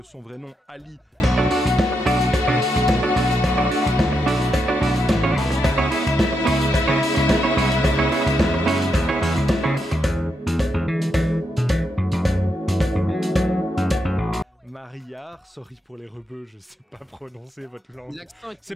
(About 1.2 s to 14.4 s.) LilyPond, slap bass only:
\new Staff \with { instrumentName = "Slap bass" } { \clef bass \time 4/4 \key b \dorian \tempo 4 = 109 b,,8 r16 b,,16 r8 b,,8 r16 b,16 r16 b,,8 r16 b,,8 | b,,8 r16 b,,16 d,8 b,,8 r8 b,,8 a,,8 c,8 | cis,8 r16 cis,16 r8 cis,8 r16 cis16 r16 cis,16 r8 c,8 | cis,8 r16 cis,16 e,8 fis,8 e,16 r16 e,16 cis,16 r16 cis16 r16 dis,16 |
e,8 r16 e,16 r16 e,16 e8 e8 r16 b,16 e16 r16 fis,16 eis,16 | fis,8 r16 fis,16 r16 fis,16 fis8 fis8 r16 fis,16 r16 fis,16 a,,16 ais,,16 | }